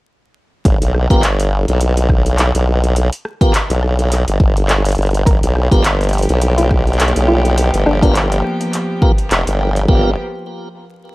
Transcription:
0.65 G1, kick, closed hi-hat
0.82 B1, closed hi-hat
0.94 cross-stick
1.10 G1 B3 F4 G4 A#4, kick, closed hi-hat
1.23 clap, closed hi-hat
1.40 closed hi-hat
1.68 B1, closed hi-hat
1.81 closed hi-hat
1.97 closed hi-hat
2.09 kick, cross-stick
2.26 closed hi-hat
2.38 clap, closed hi-hat
2.55 B1, closed hi-hat
2.84 closed hi-hat
2.96 closed hi-hat
3.12 closed hi-hat
3.25 cross-stick
3.41 B3 F4 G4 A#4, kick, closed hi-hat
3.54 clap, closed hi-hat
3.70 B1, closed hi-hat
3.83 cross-stick
3.99 closed hi-hat
4.12 clap, closed hi-hat
4.28 G1, closed hi-hat
4.40 G1, kick
4.57 closed hi-hat
4.69 clap, closed hi-hat
4.85 closed hi-hat
4.89 closed hi-hat
4.92 closed hi-hat
4.95 G1, closed hi-hat
4.98 closed hi-hat
5.02 closed hi-hat
5.06 closed hi-hat
5.10 closed hi-hat
5.14 closed hi-hat
5.26 G1 F3 A#3 B3 G4 A#4, kick, closed hi-hat
5.43 B1, closed hi-hat
5.56 cross-stick
5.71 G1 B3 F4 G4 A#4, kick, closed hi-hat
5.84 clap, closed hi-hat
6.01 closed hi-hat
6.03 closed hi-hat
6.09 closed hi-hat
6.13 closed hi-hat
6.18 closed hi-hat
6.23 closed hi-hat
6.29 B1, closed hi-hat
6.42 closed hi-hat
6.58 F4, closed hi-hat
6.71 kick, cross-stick
6.87 closed hi-hat
6.93 closed hi-hat
7.00 clap, closed hi-hat
7.08 closed hi-hat
7.16 B1, closed hi-hat
7.28 F4
7.45 closed hi-hat
7.58 closed hi-hat
7.74 G1, closed hi-hat
7.86 G1 D4, cross-stick
8.02 B3 D4 F4 G4 A#4, kick, closed hi-hat
8.15 clap, closed hi-hat
8.32 closed hi-hat
8.44 cross-stick
8.61 closed hi-hat
8.73 clap, closed hi-hat
9.02 B3 F4 G4 A#4, kick
9.18 closed hi-hat
9.31 F1, clap, closed hi-hat
9.47 G1, closed hi-hat
9.76 closed hi-hat
9.88 G1 F3 A#3 B3 F4 G4 A#4, kick

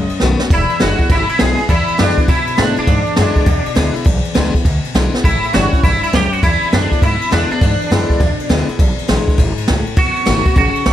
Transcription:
Already playing: F#2 D#5
0.09 muted upright bass stroke, ride
0.20 B1 D#3 A3 B3 F#4, snare
0.39 B3 F#4, snare
0.50 E1 E2 E4, kick, crash
0.69 muted upright bass stroke, ride
0.79 F#1 D3 G#3 B3 E4 F#4, snare, ride
0.99 B3 E4, kick, ride
1.09 G#1 B2 E4, kick, ride
1.29 E4, muted upright bass stroke, ride
1.39 B1 D3 G#3 B3 E4 G#4, snare, ride
1.58 B3 E4, ride
1.69 E2 E4, kick, ride
1.88 muted upright bass stroke, ride
1.98 F#2 D3 G#3 B3 D4 E4, snare, ride
2.17 B3 E4, muted upright bass stroke, kick, ride
2.28 G#2 B2 E4, kick, ride
2.47 muted upright bass stroke, ride
2.57 A2 D3 G#3 B3 D4 E4, snare, ride
2.76 B3 D4 E4, muted upright bass stroke, ride
2.87 E2 G#2, kick, ride
3.06 muted upright bass stroke, ride
3.16 F#2 D3 G#3 B3 E4, snare, ride
3.36 kick, ride
3.46 E2 B2, kick, ride
3.66 muted upright bass stroke, ride
3.75 D2 D3 G#3 B3 E4, snare, ride
3.94 B3 E4, muted upright bass stroke, ride
4.05 B1 E2, kick, ride
4.25 muted upright bass stroke, ride
4.34 C#2 D3 G#3 B3 E4, snare, ride
4.54 E4, kick, ride
4.65 D2 B2, kick, ride
4.84 muted upright bass stroke, ride
4.94 B1 D3 G#3 B3 E4, snare, ride
5.14 B3 E4, snare
5.24 A1 A2 E4, kick, ride
5.43 muted upright bass stroke, ride
5.53 G1 E3 G3 C#4 E4 F#4, snare, ride
5.73 C#4 E4, kick, ride
5.84 A1 G2 E4, kick, ride
6.03 E4, muted upright bass stroke, ride
6.13 C#2 F#2 G4, snare, ride
6.33 F#4, muted upright bass stroke, ride
6.43 E2 E4, kick, ride
6.63 muted upright bass stroke, ride
6.72 F#2 D3 G#3 B3 D4 E4, snare, ride
6.91 B3 E4, kick, ride
7.02 G#2 B2 E4, kick, ride
7.21 muted upright bass stroke, ride
7.31 E2 D3 G#3 B3 D4 E4, snare, ride
7.51 B3 D4 E4, muted upright bass stroke, ride
7.61 E2 G#2, kick, ride
7.80 muted upright bass stroke, ride
7.91 F#2 D3 G#3 B3 E4, snare, ride
8.10 kick, ride
8.20 E2 B2, kick, ride
8.39 muted upright bass stroke, ride
8.49 D2 D3 G#3 B3 E4, snare, ride
8.68 B3 E4, muted upright bass stroke, ride
8.79 B1 E2, kick, ride
8.98 muted upright bass stroke, ride
9.08 A1 D3 G#3 B3 E4, snare, ride
9.28 muted upright bass stroke, kick, ride
9.38 G#1 G#2, kick, ride
9.57 muted upright bass stroke, ride
9.68 C#2 A2, snare, ride
9.87 muted upright bass stroke, ride
9.97 B1 B2 F#4, kick, ride
10.16 ride
10.26 G#1 D#3 A3 B3 F#4, snare, ride
10.45 B3 F#4, kick, ride
10.56 A1 C#3 F#4, kick, ride
10.75 muted upright bass stroke, ride
10.85 B1 B2, snare, ride

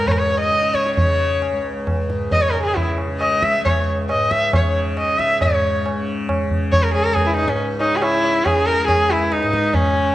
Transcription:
Already playing: C#2 C#3
0.00 G#2
0.07 C#5, tabla na, tabla ge
0.12 A#4
0.18 C#5
0.30 tabla te
0.41 D#5
0.50 C#3, tabla te
0.63 tabla te
0.74 C#5, tabla ke
0.86 tabla te
0.97 C#5, tabla tin, tabla ge
1.02 C#3
1.42 tabla na
1.52 C#2
1.87 tabla na, tabla ge
2.04 G#2
2.10 tabla te
2.31 D#5, tabla tin, tabla ge
2.42 C#5
2.52 A#4, tabla na
2.57 C#3
2.63 G#4
2.75 E4, tabla tin, tabla ge
2.98 tabla na
3.07 C#3
3.21 D#5, tabla na
3.42 E5, tabla ke
3.61 C#2
3.65 C#5, tabla na, tabla ge
4.09 G#2 D#5, tabla na
4.31 E5, tabla ke
4.53 C#5, tabla na, tabla ge
4.61 C#3
4.97 D#5, tabla na
5.13 C#3
5.19 E5, tabla ke
5.41 G#2 C#5, tabla tin, tabla ge
5.86 tabla na
5.93 C#3
6.29 tabla na, tabla ge
6.43 C#3
6.50 tabla ge
6.72 C#5, tabla tin, tabla ge
6.83 A#4
6.93 C#2 G#4, tabla na
7.04 A#4
7.14 G#4, tabla tin, tabla ge
7.25 E4 G#4
7.36 D#4, tabla na
7.43 G#2
7.48 C#4, tabla ke
7.58 tabla tin
7.80 D#4, tabla na
7.93 C#3 G#4
8.02 E4, tabla na
8.24 tabla na
8.43 C#3 G#4, tabla na, tabla ge
8.66 A#4, tabla te
8.87 G#4, tabla na, tabla ge
8.94 C#2
9.10 E4, tabla te
9.32 D#4, tabla te
9.42 G#2, tabla te
9.53 tabla ke
9.64 tabla te
9.74 C#4, tabla tin, tabla ge
9.93 C#3

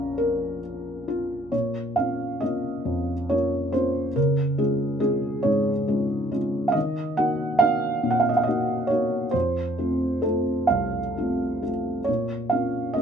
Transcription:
Already playing: A#1 A#2 F3 C#4 C#5 F5 A#5
0.18 A#4
1.08 F4
1.52 A#2 C#5
1.96 A#3 C#4 F4 F5
2.40 A#3 C#4 F4 D#5
2.85 F2
3.29 A#3 C#4 F4 C#5
3.72 A#3 C#4 F4 C5
4.16 C#3 A#4
4.58 G#3 C#4 F4 G#4
5.00 G#3 C#4 F4 G#4
5.43 G#2 C#5
5.88 G#3 C#4 F4
6.31 G#3 C#4 F4
6.68 F5
6.72 D#3 D#5
7.17 A#3 D#4 F#4 F#5
7.59 A#3 D#4 F#4 F5
8.03 A#2
8.11 F#5
8.20 F5
8.29 D#5
8.37 F5
8.43 A#3 D#4 D#5
8.47 F#4
8.87 A#3 D#4 C#5
8.91 F#4
9.31 F2 C5
9.78 A3 C4 F4
10.22 A3 C4 F4 A4
10.67 C2 F5
11.17 A3 C4 F4
11.62 A3 C4 F4
12.04 A#2 C#5
12.50 A#3 C#4 F4 F5
12.94 A#3 C#4 F4 D#5

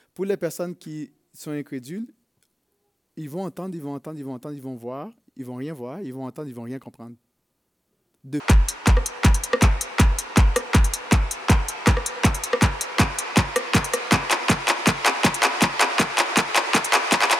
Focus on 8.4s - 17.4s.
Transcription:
8.50 kick, clap, closed hi-hat
8.68 closed hi-hat
8.87 kick, cross-stick, clap, closed hi-hat
8.97 cross-stick
9.06 closed hi-hat
9.25 kick, clap, closed hi-hat
9.34 closed hi-hat
9.44 closed hi-hat
9.53 cross-stick
9.62 kick, clap, closed hi-hat
9.81 closed hi-hat
10.00 kick, clap, closed hi-hat
10.19 closed hi-hat
10.37 kick, clap, closed hi-hat
10.56 cross-stick, closed hi-hat
10.75 kick, clap, closed hi-hat
10.84 closed hi-hat
10.94 closed hi-hat
11.12 kick, clap, closed hi-hat
11.31 closed hi-hat
11.50 kick, clap, closed hi-hat
11.68 closed hi-hat
11.87 kick, cross-stick, clap, closed hi-hat
11.97 cross-stick
12.06 closed hi-hat
12.24 kick, clap, closed hi-hat
12.34 closed hi-hat
12.44 closed hi-hat
12.53 cross-stick
12.62 kick, clap, closed hi-hat
12.81 closed hi-hat
12.99 kick, clap, closed hi-hat
13.19 closed hi-hat
13.37 kick, clap, closed hi-hat
13.56 cross-stick, closed hi-hat
13.74 kick, clap, closed hi-hat
13.84 closed hi-hat
13.93 cross-stick, closed hi-hat
14.12 kick, clap, closed hi-hat
14.31 clap, closed hi-hat
14.49 kick, clap, closed hi-hat
14.68 clap, closed hi-hat
14.87 kick, clap, closed hi-hat
15.06 clap, closed hi-hat
15.24 kick, clap, closed hi-hat
15.34 closed hi-hat
15.43 clap, closed hi-hat
15.62 kick, clap, closed hi-hat
15.81 clap, closed hi-hat
15.99 kick, clap, closed hi-hat
16.18 clap, closed hi-hat
16.37 kick, clap, closed hi-hat
16.56 clap, closed hi-hat
16.75 kick, clap, closed hi-hat
16.84 closed hi-hat
16.94 clap, closed hi-hat
17.12 kick, clap, closed hi-hat
17.22 clap
17.31 clap, closed hi-hat

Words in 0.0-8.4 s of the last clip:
pour les personnes qui sont incrédules, ils vont entendre, ils vont entendre, ils vont entendre, ils vont voir, ils vont rien voir, ils vont entendre, ils vont rien comprendre. De